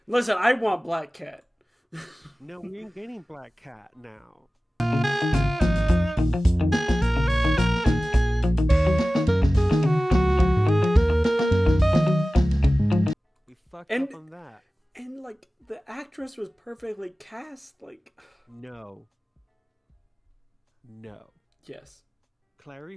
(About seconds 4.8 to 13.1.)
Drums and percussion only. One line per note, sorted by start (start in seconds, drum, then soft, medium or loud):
5.05 snare soft
5.05 open hi-hat medium
5.20 closed hi-hat medium
5.33 snare soft
5.33 closed hi-hat medium
5.61 kick medium
5.61 snare medium
5.61 closed hi-hat medium
5.75 snare soft
5.75 closed hi-hat medium
5.88 kick medium
5.88 closed hi-hat medium
6.17 open hi-hat medium
6.45 kick loud
6.45 closed hi-hat medium
6.73 snare medium
6.73 closed hi-hat medium
6.89 kick medium
6.89 snare medium
6.89 closed hi-hat soft
7.02 snare soft
7.02 closed hi-hat medium
7.30 open hi-hat medium
7.44 closed hi-hat medium
7.58 snare soft
7.58 closed hi-hat medium
7.75 snare soft
7.86 kick medium
7.86 snare medium
7.86 closed hi-hat soft
8.02 snare soft
8.02 closed hi-hat medium
8.13 kick medium
8.13 closed hi-hat medium
8.42 closed hi-hat medium
8.57 closed hi-hat soft
8.70 kick loud
8.70 crash loud
8.98 snare medium
8.98 ride bell medium
9.15 snare medium
9.27 snare soft
9.27 ride bell medium
9.42 kick medium
9.42 snare soft
9.54 kick medium
9.54 snare soft
9.54 open hi-hat medium
9.71 snare medium
9.83 ride bell medium
10.11 kick medium
10.11 snare medium
10.11 ride bell medium
10.28 snare soft
10.39 kick medium
10.39 ride bell medium
10.68 ride bell medium
10.84 ride bell medium
10.96 kick loud
10.96 snare soft
10.96 ride bell medium
11.24 snare medium
11.24 ride bell medium
11.39 snare medium
11.39 ride bell medium
11.52 snare soft
11.52 ride bell medium
11.67 kick medium
11.67 snare soft
11.79 kick medium
11.79 open hi-hat medium
11.95 snare medium
11.95 ride bell medium
12.07 ride bell medium
12.36 kick medium
12.36 snare medium
12.36 ride bell medium
12.51 snare soft
12.51 ride bell medium
12.63 kick medium
12.63 ride bell medium
12.92 ride bell soft
13.08 snare soft
13.08 ride bell medium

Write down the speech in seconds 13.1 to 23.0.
We fucked And- up on that. And like the actress was perfectly cast. Like, No. No. yes, Clary